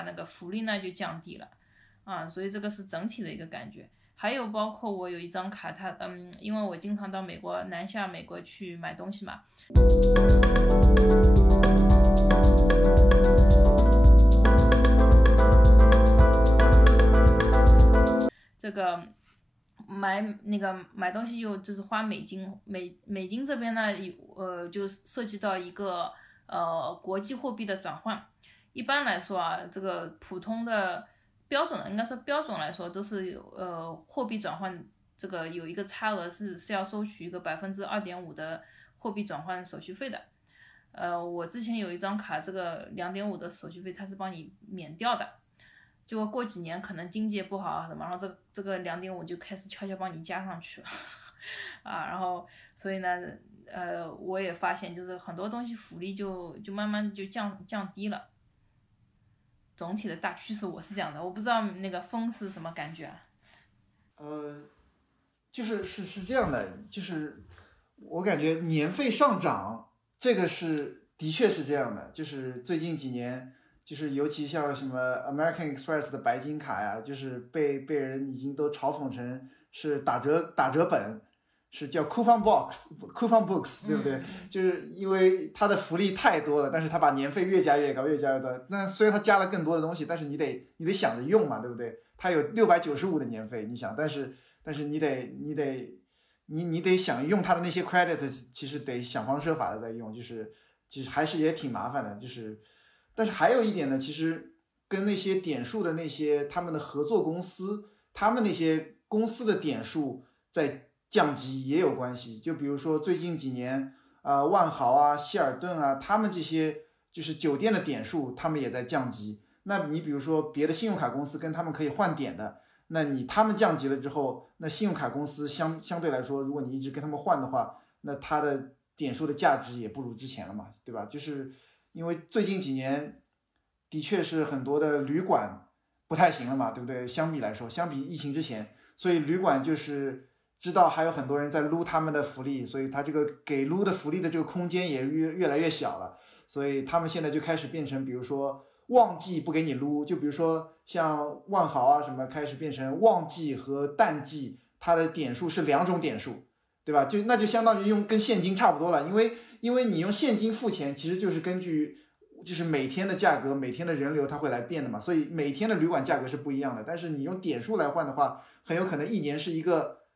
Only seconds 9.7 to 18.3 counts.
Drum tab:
SH |xxxxxxxxxxxxxxxx|xxxxxxxxxxxxxxxx|xxxxxxxxxxxxxxxx|xxxxxxxxxxxxxxxx|
SD |---r-rr--r----r-|---r--r--r------|---r-rr--r----r-|---r-rr--r------|
BD |o---o---o--oo---|o---o---o--oo---|o---o---o--oo---|o---o---o--oo---|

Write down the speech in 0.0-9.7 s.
那个福利呢就降低了，啊，所以这个是整体的一个感觉。还有包括我有一张卡，它嗯，因为我经常到美国南下美国去买东西嘛，